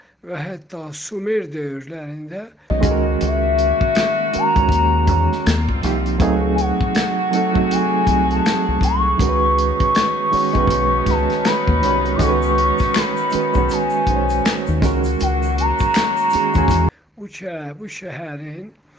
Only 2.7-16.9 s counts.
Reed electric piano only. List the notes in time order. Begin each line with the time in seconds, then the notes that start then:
Already playing: D#3 G#3 C#4 F#4 G#4 C#5
2.80 D#3 G#3 C#4 F#4
2.85 G#4
2.91 A#4
4.31 D#3 G#3 C#4 F#4 A#4
4.54 D#3 G#3 C#4 F#4
4.58 C#5
5.07 D#3 G#3 C#4 F#4
5.11 C#5
5.81 C3 F3 A#3 D#4
5.85 G4
6.19 F#3 A3 C4 D#4 G#4
7.31 F#3 A3 C4 D#4
7.35 A4
7.53 F#3 A3 C4 D#4 F#4
8.06 F#3 A3 C4 D#4
8.10 G#4
9.18 D#3 G#3 C#4 F#4
9.22 A#4
9.29 B4
10.31 D#3 G#3 C#4 F#4 C#5
10.53 D#3 G#3 C#4 F#4 B4
11.06 D#3 G#3 C#4 F#4
11.10 B4
11.80 D#3 G#3 C#4 F#4
11.85 C#5
12.18 D#3 G#3 C#4 F#4
12.22 A4
12.29 B4
13.31 D#3 G#3 C#4 F#4 B4
13.53 D#3 G#3 C#4 F#4
13.58 C#5
14.06 D#3 G#3 C#4 F#4
14.10 C5
14.16 C#5
14.81 D#3 G#3 C#4 F#4 A#4
16.32 D#3 G#3 C#4 F#4 G#4
16.54 D#3 G#3 C#4 F#4 G#4